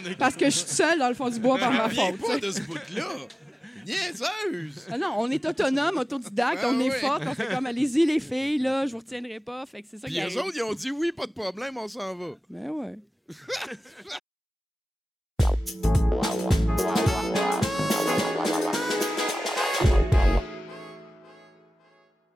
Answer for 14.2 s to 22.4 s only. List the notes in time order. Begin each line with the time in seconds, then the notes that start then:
15.39 F#1 F#3 E4 A4, kick, snare, closed hi-hat, riser
15.67 closed hi-hat, shaker
15.83 A1 A3 C#4 E4 G#4, closed hi-hat
15.95 kick, closed hi-hat
16.12 B1
16.22 snare, closed hi-hat
16.31 closed hi-hat
16.39 closed hi-hat
16.50 A1, kick, snare, closed hi-hat
16.67 A3 C#4 E4 G#4
16.78 F#2, closed hi-hat, shaker
16.88 closed hi-hat
16.95 A3 C#4 E4 G#4, snare, closed hi-hat
16.97 closed hi-hat
17.06 C#4 A4, kick, closed hi-hat
17.23 A1
17.34 A3 C#4 E4 G#4, snare
17.52 closed hi-hat
17.61 E3 D#4 G#4 C#5, kick, snare, closed hi-hat
17.78 G#1
17.90 G#1, snare, closed hi-hat, shaker
17.96 shaker
17.99 shaker
18.06 B3 D#4 F#4 G#4, closed hi-hat, shaker
18.09 shaker
18.14 kick, snare, closed hi-hat, shaker
18.34 E1
18.45 snare, closed hi-hat
18.53 closed hi-hat
18.61 closed hi-hat
18.73 G#1 B4, kick, snare, closed hi-hat
18.89 B3 D#4 F#4 G#4, snare
19.00 snare, closed hi-hat, shaker
19.17 B3 D#4 F#4 G#4, snare, closed hi-hat
19.28 E1, kick, snare, closed hi-hat
19.45 snare
19.56 B3 D#4 F#4 G#4 C#5, snare
19.73 G#1, snare, closed hi-hat
19.84 F#1 A3 C#4 E4 F#4 G#4 E5, kick, snare
20.12 F#1 A3 C#4 E4 G#4, kick, crash